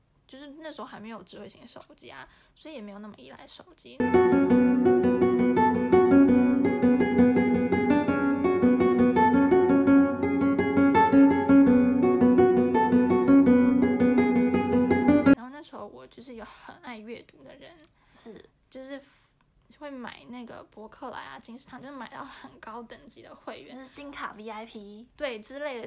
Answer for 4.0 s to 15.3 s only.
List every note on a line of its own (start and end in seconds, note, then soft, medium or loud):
4.14 4.25 F#4 medium
4.32 4.43 C#4 medium
4.50 4.72 B3 medium
4.85 4.96 F#4 soft
5.03 5.14 B3 soft
5.21 5.32 F#4 medium
5.39 5.50 B3 soft
5.56 5.67 A4 medium
5.74 5.85 B3 soft
5.92 6.03 F#4 medium
6.11 6.22 C#4 medium
6.28 6.50 B3 medium
6.65 6.75 G#4 medium
6.82 6.93 B3 soft
7.00 7.11 G#4 medium
7.18 7.29 B3 medium
7.36 7.47 G#4 medium
7.54 7.65 B3 soft
7.72 7.83 G#4 medium
7.90 8.01 D4 medium
8.08 8.30 C#4 medium
8.44 8.55 F#4 medium
8.62 8.73 B3 soft
8.80 8.91 F#4 medium
8.99 9.09 B3 medium
9.16 9.27 A4 medium
9.34 9.45 C#4 soft
9.51 9.62 F#4 medium
9.69 9.80 C#4 medium
9.87 10.09 C#4 medium
10.23 10.34 G#4 soft
10.41 10.52 C#4 medium
10.58 10.70 G#4 medium
10.77 10.88 C#4 medium
10.94 11.06 A4 medium
11.12 11.23 C#4 soft
11.30 11.41 G#4 medium
11.49 11.60 C#4 medium
11.66 11.88 B3 medium
12.03 12.14 F#4 soft
12.21 12.32 B3 soft
12.38 12.49 F#4 medium
12.57 12.68 B3 soft
12.74 12.85 A4 medium
12.92 13.03 B3 soft
13.10 13.21 F#4 medium
13.28 13.39 C#4 medium
13.46 13.68 B3 medium
13.82 13.93 G#4 medium
14.00 14.11 B3 medium
14.18 14.29 G#4 medium
14.35 14.47 B3 medium
14.54 14.65 G#4 medium
14.72 14.83 B3 medium
14.91 15.01 G#4 medium
15.08 15.19 D4 medium
15.26 15.34 C#4 medium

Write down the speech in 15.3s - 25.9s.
然后那时候我就是一个很爱阅读的人，是就是 会买那个博客来啊、金石堂，就是买到很高等级的会员就，是金卡 VIP，对之类的。